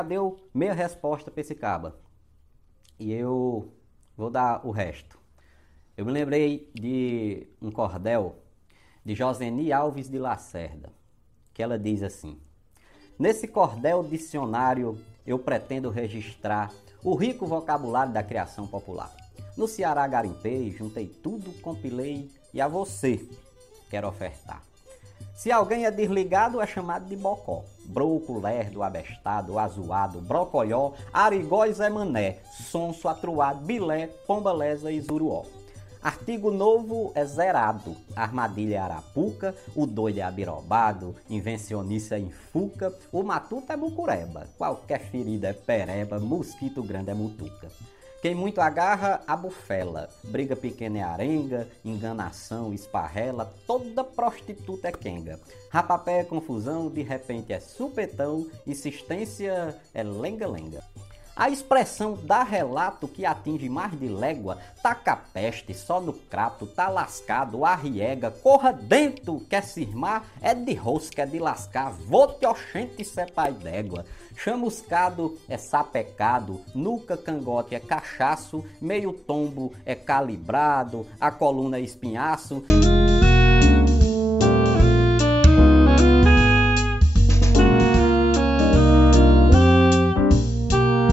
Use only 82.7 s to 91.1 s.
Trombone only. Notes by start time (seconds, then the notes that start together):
Already playing: G#3
83.22 A#3
84.00 A3
85.58 B3
87.15 A#3
88.74 A#3
89.51 C4
90.30 A#3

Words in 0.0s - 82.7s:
deu meia resposta para esse caba. E eu vou dar o resto. Eu me lembrei de um cordel de Joseni Alves de Lacerda, que ela diz assim: Nesse cordel dicionário eu pretendo registrar o rico vocabulário da criação popular. No Ceará garimpei, juntei tudo, compilei e a você quero ofertar. Se alguém é desligado, é chamado de bocó. Broco, lerdo, abestado, azuado, brocoió, arigó e zé mané, sonso, atruado, bilé, pombaleza e zuruó. Artigo novo é zerado, armadilha é arapuca, o doido é abirobado, invencionice é infuca, o matuto é bucureba, qualquer ferida é pereba, mosquito grande é mutuca. Quem muito agarra, abufela. Briga pequena é arenga, enganação, esparrela, toda prostituta é quenga. Rapapé é confusão, de repente é supetão, insistência é lenga-lenga. A expressão dá relato que atinge mais de légua, taca peste, só no crato, tá lascado, arriega, corra dentro, quer se irmar, é de rosca, é de lascar, vou-te oxente, cê pai d'égua. Chamuscado é sapecado, nuca cangote é cachaço, meio tombo é calibrado, a coluna é espinhaço,